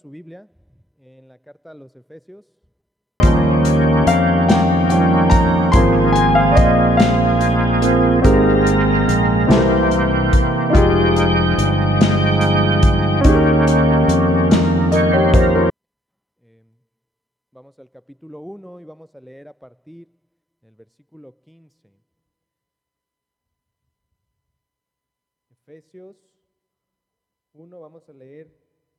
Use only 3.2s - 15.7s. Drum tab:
HH |xxxxxx|xxxxxx|xxxxxx|xxxxxx|
SD |---o--|---o--|---o--|---o--|
BD |o----o|o-o---|o----o|o----o|

HH |xxxxxx|
SD |---o--|
BD |o----o|